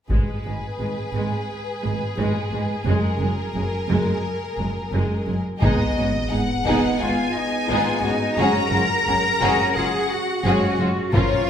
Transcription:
0.10 G#1 G#2 G#3 G#4 B4, taiko
0.45 G#1 G#2 G#3
0.80 G#1 G#2 G#3
1.14 G#1 G#2 G#3
1.83 G#1 G#2 G#3
2.18 G#1 G#2 G#3
2.53 G#1 G#2 G#3
2.86 F#1 F#2 G#3 A#4
3.20 F#1 F#2 G#3
3.55 F#1 F#2 G#3
3.88 F#1 F#2 G#3
4.58 F#1 F#2 G#3
4.93 F#1 F#2 G#3
5.27 F#1 F#2 G#3
5.60 G#1 G#3 B3 D#4 G#4 D#5, taiko, sub drop
5.96 G#1 G#3 B3 C#4 F#4
6.29 G#1 G#3 B3 D#4 G#4 F#5
6.65 G#1 G#3 B3 D#4 G#4, taiko
7.00 G#1 G#3 B3 C#4 F4 F#4 G#5
7.34 D#4
7.68 G#1 G#3 B3 D#4 F4 G#4
8.03 G#1 G#3 B3 C#4 D#4 F#4
8.37 F#1 G#3 C#4 F#4 G#4 A#5
8.71 F#1 G#3 C#4 F4 F#4 A#4
9.07 F#1 G#3 C#4 F#4 G#4
9.41 F#1 G#3 C#4 F#4 G#4
9.75 F#1 G#3 C#4 F4 F#4 G#4 F#5
10.11 F#4
10.45 F#1 G#3 C#4 F#4 G#4
10.79 F#1 G#3 C#4 F4 F#4
11.13 A#1 F3 C#4 F4 A#4 C#5, taiko

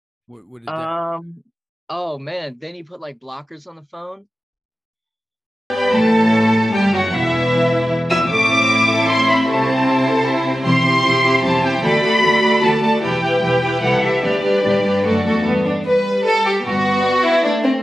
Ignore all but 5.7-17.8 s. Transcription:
Already playing: G2
5.73 B3 B4 D5 G5 B5
5.92 A1 A2 A3 A4 A5
6.73 G1 G2 G3 G4 G5
6.92 F#1 F#2 F#3 F#4 F#5
7.12 E1 E2 E3 E4 E5
8.10 E2 E3 E4 E5 E6
8.30 A1 A2 A3 C4 E4 E5 D6
8.50 C4
8.69 E4
8.89 A4
9.08 E4 C6
9.28 C4 B5
9.47 C2 C3 A3 C5 A5
9.67 C4
9.87 E4
10.07 A4
10.26 E4
10.45 C4
10.65 E1 E2 C4 E4 G4 C5 C6
10.84 C4 E4 G4 C5
11.04 E1 E2 C4 E4 G4 C5
11.24 C4 E4 G4 C5
11.43 E1 E2 C4 E4 G4 C5 A5
11.63 C4 E4 G4 C5 G5
11.83 D2 A3 F#4 A4 D5 B5
12.03 A3 F#4 A4 D5
12.22 D2 A3 F#4 A4 D5
12.42 A3 F#4 A4 D5
12.62 D2 A3 F#4 A4 D5 A5
12.82 A3 F#4 A4 D5 A5
13.02 E1 E2 E3 E4 G4 B4 G5
13.22 E3 E4 G4 B4
13.42 E1 E2 E3 E4 G4 B4
13.62 E3 E4 G4 B4
13.81 C2 E3 E4 G4 A4 F#5
14.01 E3 E4 G4 A4 E5
14.22 D2 G3 D4 G4 B4 D5
14.43 G3 D4 G4 B4
14.63 D2 A2 G3 D4 G4 B4
14.84 G2 G3 D4 G4 B4
15.04 D2 F#2 A3 D4 F#4 A4
15.25 E2 A3 D4 F#4 A4
15.45 G1 G2 B3
15.65 D4
15.85 G3 B4 D5
16.25 A4 D5
16.45 G4
16.65 G1 G2 B3 F#4
17.03 D5
17.23 E4
17.42 A3 D4 D5
17.63 C4

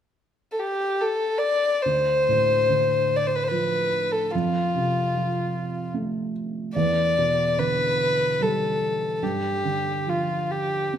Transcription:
0.52 A4
0.60 G4
1.01 A4
1.38 D5
1.82 D2 C5
2.29 A2
2.69 D3
3.16 D5
3.27 C5
3.35 B4
3.43 C5
3.48 F3 B4
4.11 A4
4.31 F2 F4
4.75 C3
5.15 F3
5.94 A3
6.75 E2 D5
7.18 B2
7.58 D3 B4
8.41 G3 A4
9.17 A4
9.22 G2 G4
9.65 D3
10.07 F3 F4
10.51 G4
10.93 B3

